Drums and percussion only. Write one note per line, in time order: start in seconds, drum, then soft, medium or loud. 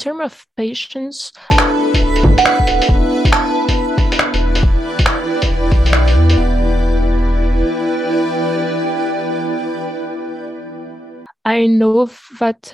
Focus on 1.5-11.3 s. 1.51 kick loud
1.51 closed hi-hat medium
1.58 finger snap loud
1.94 kick medium
1.94 closed hi-hat medium
2.16 closed hi-hat soft
2.23 kick loud
2.23 low bongo medium
2.38 closed hi-hat medium
2.46 finger snap loud
2.60 kick medium
2.67 closed hi-hat soft
2.82 closed hi-hat medium
2.89 kick loud
3.25 kick loud
3.25 closed hi-hat medium
3.33 finger snap loud
3.69 kick medium
3.69 closed hi-hat medium
3.98 kick medium
3.98 closed hi-hat soft
4.12 closed hi-hat medium
4.19 finger snap loud
4.34 closed hi-hat soft
4.55 closed hi-hat medium
4.63 kick loud
4.99 kick loud
4.99 closed hi-hat medium
5.06 finger snap loud
5.42 kick medium
5.42 closed hi-hat medium
5.72 kick loud
5.72 closed hi-hat soft
5.86 closed hi-hat soft
5.93 finger snap loud
6.08 closed hi-hat soft
6.30 closed hi-hat medium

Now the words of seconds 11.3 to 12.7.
I know that